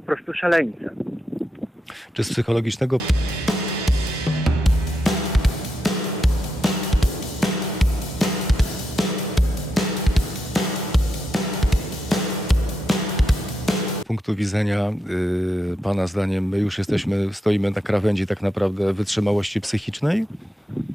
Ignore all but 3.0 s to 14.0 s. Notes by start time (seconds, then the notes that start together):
3.08 kick, crash
3.28 crash
3.48 snare, crash
3.68 crash
3.87 kick, crash
4.07 crash
4.27 high tom
4.46 floor tom
4.66 kick, open hi-hat
4.87 open hi-hat
5.06 snare, open hi-hat
5.25 open hi-hat
5.35 kick
5.45 kick, open hi-hat
5.65 open hi-hat
5.85 snare, open hi-hat
6.04 open hi-hat
6.23 kick, open hi-hat
6.44 open hi-hat
6.64 snare, open hi-hat
6.83 open hi-hat
6.93 kick
7.03 kick, open hi-hat
7.22 open hi-hat
7.42 snare, open hi-hat
7.62 open hi-hat
7.81 kick, open hi-hat
8.02 open hi-hat
8.21 snare, open hi-hat
8.41 open hi-hat
8.50 kick
8.59 kick, open hi-hat
8.79 open hi-hat
8.98 snare, open hi-hat
9.18 open hi-hat
9.37 kick, open hi-hat
9.57 open hi-hat
9.76 snare, open hi-hat
9.97 open hi-hat
10.06 kick
10.16 kick, open hi-hat
10.36 open hi-hat
10.55 snare, open hi-hat
10.76 open hi-hat
10.94 kick, open hi-hat
11.14 open hi-hat
11.34 snare, open hi-hat
11.53 open hi-hat
11.63 kick
11.72 kick, open hi-hat
11.92 open hi-hat
12.11 snare, open hi-hat
12.30 open hi-hat
12.49 kick, open hi-hat
12.69 open hi-hat
12.89 snare, open hi-hat
13.09 open hi-hat
13.19 kick
13.29 kick, open hi-hat
13.48 open hi-hat
13.68 snare, open hi-hat
13.88 open hi-hat